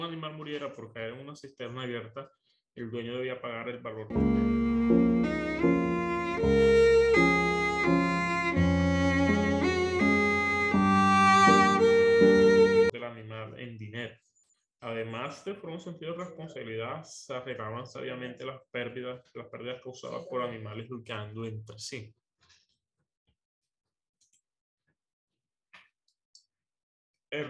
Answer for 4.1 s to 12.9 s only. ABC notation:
X:1
M:3/4
L:1/8
Q:1/4=82
K:Db
V:1 name="Cello"
B,3 E F2 | B2 A2 F2 | D3 G A2 | [K:Gdor] G3 B3 |]
V:2 name="Grand piano"
D,,2 [F,B,D]2 [F,B,D]2 | D,,2 [F,D]2 [F,D]2 | F,,2 [A,D]2 [A,D]2 | [K:Gdor] G,,2 [G,B,D]2 [G,B,D]2 |]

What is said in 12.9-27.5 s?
del animal en dinero. Además de por un sentido de responsabilidad, se arreglaban sabiamente las pérdidas, las pérdidas causadas por animales luchando entre sí. El